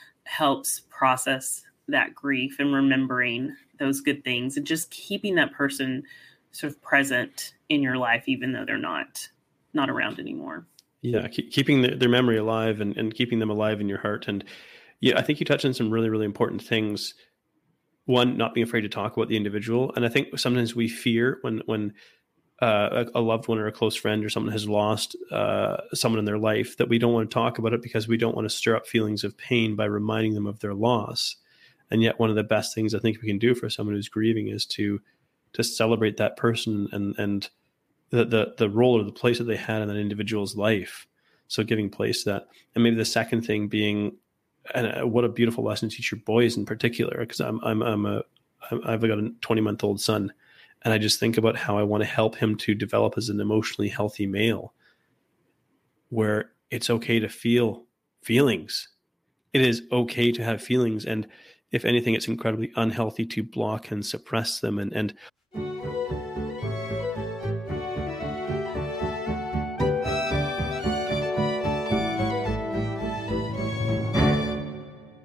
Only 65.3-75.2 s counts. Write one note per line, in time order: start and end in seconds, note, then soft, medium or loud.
65.54 65.64 D2 soft
65.54 65.64 D3 soft
65.54 65.63 A3 soft
65.54 69.76 A3 soft
65.54 65.80 F#4 medium
65.54 65.63 F#4 soft
65.54 66.59 F#4 soft
65.54 65.81 F#4 soft
65.54 65.80 F#5 medium
65.81 65.91 D2 soft
65.81 65.91 D3 soft
65.81 65.91 A3 soft
65.81 65.91 F#4 soft
65.81 66.09 B4 medium
65.81 66.08 B5 medium
66.08 66.18 D2 soft
66.08 66.18 D3 soft
66.08 66.17 A3 soft
66.08 66.17 F#4 soft
66.08 66.49 A4 soft
66.08 66.49 A5 medium
66.35 66.44 D2 soft
66.35 66.44 D3 soft
66.35 66.44 A3 soft
66.35 66.43 F#4 soft
66.48 66.62 B4 medium
66.48 66.63 B4 soft
66.48 66.63 B5 medium
66.61 66.71 A1 soft
66.61 67.38 A2 medium
66.61 66.71 A2 soft
66.61 66.70 A3 soft
66.61 66.70 G4 soft
66.61 67.69 G4 soft
66.61 67.01 C#5 medium
66.61 67.02 C#5 medium
66.61 67.17 E5 soft
66.61 67.02 C#6 medium
66.89 66.98 A1 soft
66.89 66.97 A2 soft
66.89 66.97 A3 soft
66.89 66.97 G4 soft
67.01 67.08 B4 medium
67.01 67.16 B4 soft
67.01 67.15 B5 medium
67.13 67.25 A1 soft
67.13 67.25 A2 soft
67.13 67.24 A3 soft
67.13 67.24 G4 soft
67.13 67.41 A4 medium
67.13 67.24 A4 medium
67.13 67.69 C#5 soft
67.13 67.41 A5 medium
67.41 67.52 A1 medium
67.41 67.51 A2 soft
67.41 67.50 A3 soft
67.41 67.50 G4 soft
67.41 67.69 G4 medium
67.41 67.51 G4 medium
67.41 67.49 G5 medium
67.68 67.78 D2 medium
67.68 68.44 D3 medium
67.68 67.77 D3 medium
67.68 67.76 A3 medium
67.68 68.07 F#4 medium
67.68 67.77 F#4 medium
67.68 68.08 F#4 medium
67.68 69.80 F#4 soft
67.68 68.21 D5 medium
67.68 68.07 F#5 medium
67.96 68.05 D2 soft
67.96 68.04 D3 medium
67.96 68.04 A3 soft
67.96 68.04 F#4 soft
68.06 68.21 E4 medium
68.06 68.22 E4 medium
68.06 68.21 E5 medium
68.20 68.31 D2 medium
68.20 68.30 D3 medium
68.20 68.29 A3 soft
68.20 68.29 F#4 soft
68.20 68.47 F#4 medium
68.20 68.49 F#4 medium
68.20 68.76 E5 medium
68.20 68.48 F#5 medium
68.46 68.57 D2 medium
68.46 68.57 D3 soft
68.46 68.56 A3 soft
68.46 68.56 F#4 soft
68.46 68.74 G4 medium
68.46 68.56 G4 medium
68.46 68.67 G5 medium
68.67 68.74 B5 medium
68.74 68.83 D2 medium
68.74 68.82 D3 medium
68.74 68.84 A3 medium
68.74 68.83 F#4 medium
68.74 69.51 A4 medium
68.74 69.52 A4 medium
68.74 69.01 D5 medium
68.74 69.53 A5 medium
69.00 69.09 D2 medium
69.00 69.09 D3 medium
69.00 69.08 A3 medium
69.00 69.08 F#4 medium
69.00 69.28 E5 medium
69.26 69.36 D2 medium
69.26 69.36 D3 medium
69.26 69.35 A3 medium
69.26 69.35 F#4 medium
69.26 69.77 F#5 medium
69.53 69.61 D2 medium
69.53 69.61 D3 medium
69.53 69.61 A3 medium
69.53 69.61 F#4 medium
69.78 69.87 D2 medium
69.78 69.88 D3 medium
69.78 69.87 B3 medium
69.78 70.82 B3 medium
69.78 69.87 G4 medium
69.78 70.84 G4 medium
69.78 70.03 B4 medium
69.78 69.88 B4 medium
69.78 70.81 G5 medium
69.78 69.87 B5 medium
70.03 70.13 D2 medium
70.03 70.14 D3 medium
70.03 70.14 B3 medium
70.03 70.14 G4 medium
70.03 70.31 E5 medium
70.03 70.15 E5 medium
70.03 70.31 E6 medium
70.30 70.40 D2 medium
70.30 70.39 D3 medium
70.30 70.39 B3 medium
70.30 70.38 G4 medium
70.30 70.71 D5 medium
70.30 70.70 D6 medium
70.57 70.67 D2 medium
70.57 70.66 D3 medium
70.57 70.65 B3 medium
70.57 70.65 G4 medium
70.70 70.76 E5 medium
70.70 70.85 E5 medium
70.70 70.84 E6 medium
70.83 70.92 D2 medium
70.83 70.92 D3 medium
70.83 71.89 A3 medium
70.83 70.93 A3 medium
70.83 71.89 F#4 medium
70.83 70.93 F#4 medium
70.83 71.89 D5 medium
70.83 71.10 F#5 medium
70.83 71.09 F#6 medium
71.09 71.19 D2 medium
71.09 71.18 D3 medium
71.09 71.17 A3 medium
71.09 71.18 F#4 medium
71.09 71.24 D5 medium
71.09 71.25 D5 medium
71.09 71.23 D6 medium
71.23 71.29 A4 medium
71.23 71.38 A4 medium
71.23 71.28 A5 medium
71.35 71.45 D2 medium
71.35 71.45 D3 medium
71.35 71.44 A3 medium
71.35 71.44 F#4 medium
71.35 71.63 B4 medium
71.35 71.45 B4 medium
71.35 71.63 B5 medium
71.62 71.72 D2 medium
71.62 71.72 D3 medium
71.62 71.72 A3 medium
71.62 71.71 F#4 medium
71.62 71.90 A4 medium
71.62 71.73 A4 medium
71.62 71.90 A5 medium
71.90 71.99 A1 medium
71.90 71.99 A2 medium
71.90 72.69 A2 medium
71.90 71.99 G3 medium
71.90 73.87 G3 medium
71.90 71.98 E4 medium
71.90 73.87 E4 medium
71.90 72.17 D5 medium
71.90 71.99 D5 medium
71.90 72.48 F#5 medium
71.90 72.18 D6 medium
72.18 72.27 A1 medium
72.18 72.27 A2 medium
72.18 72.26 G3 medium
72.18 72.27 E4 medium
72.18 72.32 C#5 medium
72.18 72.24 C#5 medium
72.18 72.32 C#6 medium
72.30 72.37 B4 medium
72.30 72.46 B4 medium
72.30 72.45 B5 medium
72.45 72.54 A1 medium
72.45 72.53 A2 medium
72.45 72.54 G3 medium
72.45 72.54 E4 medium
72.45 72.51 A4 medium
72.45 72.73 A4 medium
72.45 73.28 E5 medium
72.45 72.53 A5 medium
72.72 72.82 A1 medium
72.72 72.81 A2 medium
72.72 72.82 G3 medium
72.72 72.82 E4 medium
72.72 73.00 G4 medium
72.72 72.81 G4 medium
72.72 73.00 G5 medium
73.00 73.09 A1 medium
73.00 73.07 A2 soft
73.00 73.09 A2 medium
73.00 73.08 G3 medium
73.00 73.08 E4 medium
73.00 73.06 A4 medium
73.00 73.28 A4 medium
73.00 73.28 A5 medium
73.08 73.16 A2 soft
73.17 73.24 A2 soft
73.26 73.37 A1 medium
73.26 73.31 A2 soft
73.26 73.37 A2 medium
73.26 73.37 E4 medium
73.26 73.57 B4 medium
73.26 73.35 B4 medium
73.26 73.57 B5 medium
73.30 73.39 A2 soft
73.30 73.38 G3 soft
73.40 73.48 A2 soft
73.49 73.55 A2 medium
73.56 73.66 A1 medium
73.56 73.63 A2 medium
73.56 73.66 A2 medium
73.56 73.66 G3 soft
73.56 73.66 E4 soft
73.56 74.14 C#5 medium
73.56 73.85 C#5 medium
73.56 74.14 C#6 medium
73.64 73.71 A2 medium
73.72 73.79 A2 medium
73.80 73.87 A2 medium
73.87 73.95 A1 medium
73.87 73.95 A2 medium
73.87 73.96 A2 medium
73.87 73.96 G3 soft
73.87 73.96 E4 soft
73.97 74.03 A2 medium
74.05 74.12 A2 medium
74.14 74.47 D2 medium
74.14 74.41 D3 medium
74.14 74.47 D3 medium
74.14 74.40 A3 medium
74.14 74.48 A3 medium
74.14 74.39 F#4 medium
74.14 74.40 F#4 medium
74.14 74.48 F#4 medium
74.14 74.46 D5 medium
74.14 74.47 D5 medium
74.14 74.47 D6 medium